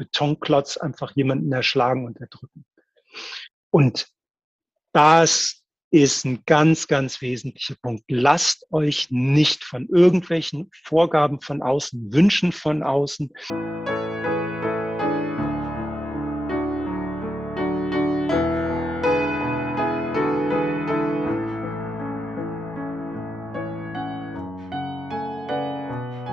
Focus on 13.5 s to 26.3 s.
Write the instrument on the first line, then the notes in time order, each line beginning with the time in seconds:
grand piano
Already playing: A1 A2 C#4 E4 B4
13.50 E3
13.86 A2 A4 C#5
14.24 E3 G#4 B4
14.62 A2 E4 A4
14.99 E3 D4 G#4
15.38 D1 D2
15.76 A2
16.13 D3
16.49 A2 D4 F#4
16.86 F#3
17.22 A3
17.57 F#3 D4 F#4
17.92 D3 D4 F#4
18.29 E1 E2 B3 E4
18.68 B2
19.03 D3 G#4 B4
19.41 B2
19.77 B3 E4 G#4
20.14 D3 F#4 A4
20.50 E3 G#4 B4
20.88 D3 E4 A4
21.26 A1 A2
21.63 E3
21.99 C#4
22.37 E3
22.76 C#4
23.14 A2
23.54 E3 C#5
23.95 C#4 F#5
24.34 F#2
24.72 C#3 F#5
25.10 A3 G#5
25.49 C#3 B4 D5 F#5
25.89 B2
26.26 F#3 G#5